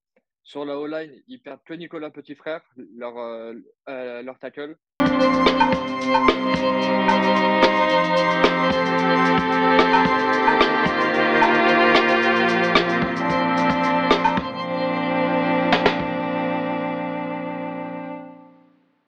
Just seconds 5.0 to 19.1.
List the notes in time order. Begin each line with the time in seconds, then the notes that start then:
Already playing: F1 A#2 F3 C4 D4 C5
5.06 kick, shaker
5.21 shaker
5.33 A#1, shaker
5.46 cross-stick, shaker
5.60 low woodblock, shaker
5.72 C3, kick, shaker
5.87 shaker
6.01 shaker
6.14 low woodblock, shaker
6.28 G3, cross-stick, shaker
6.44 D#4
6.54 kick, shaker
6.82 shaker
7.08 low woodblock, shaker
7.23 shaker
7.36 shaker
7.63 cross-stick, shaker
7.76 shaker
7.89 F3, shaker
8.04 shaker
8.17 G4, shaker
8.30 C4, shaker
8.43 cross-stick, shaker
8.70 A4, kick, shaker
8.85 shaker
8.98 shaker
9.25 shaker
9.38 kick, shaker
9.52 shaker
9.79 cross-stick, shaker
9.93 low woodblock, shaker
10.05 D#3, kick, shaker
10.19 shaker
10.33 A#3, shaker
10.47 low woodblock, shaker
10.61 cross-stick, shaker
10.86 F4, kick, shaker
11.01 shaker
11.14 shaker
11.41 low woodblock, shaker
11.54 shaker
11.68 shaker
11.95 cross-stick, shaker
12.08 shaker
12.21 A#2, shaker
12.30 F3
12.36 shaker
12.49 shaker
12.63 shaker
12.75 cross-stick, shaker
12.85 C4, shaker
13.02 kick
13.16 D4, shaker
13.30 kick, shaker
13.57 shaker
13.70 kick, shaker
13.84 shaker
14.11 cross-stick, shaker
14.24 low woodblock, shaker
14.37 A#2, kick
14.46 F3
14.54 C4
14.61 D4
15.72 snare
15.86 snare
16.00 kick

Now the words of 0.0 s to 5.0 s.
Sur la O-line, ils perdent que Nicolas Petit Frère, leur, euh, euh, leur tackle,